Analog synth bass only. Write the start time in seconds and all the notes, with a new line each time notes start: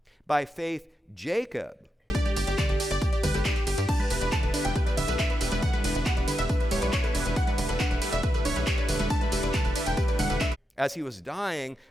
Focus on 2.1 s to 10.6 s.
2.36 G1
2.47 G1
2.69 G1
2.91 G1
3.23 G1
3.34 G1
3.67 G1
3.78 G2
4.10 E1
4.21 E1
4.43 E1
4.65 E1
4.97 D1
5.08 B1
5.41 E1
5.52 E1
5.84 E1
5.95 E1
6.17 E1
6.39 E1
6.71 D1
6.82 B1
7.15 E1
7.26 E1
7.58 E1
7.69 E1
7.91 E1
8.13 E1
8.45 D1
8.56 B1
8.89 E1
8.99 E1
9.32 E1
9.43 E1
9.65 E1
9.86 E1
10.19 E1
10.30 E1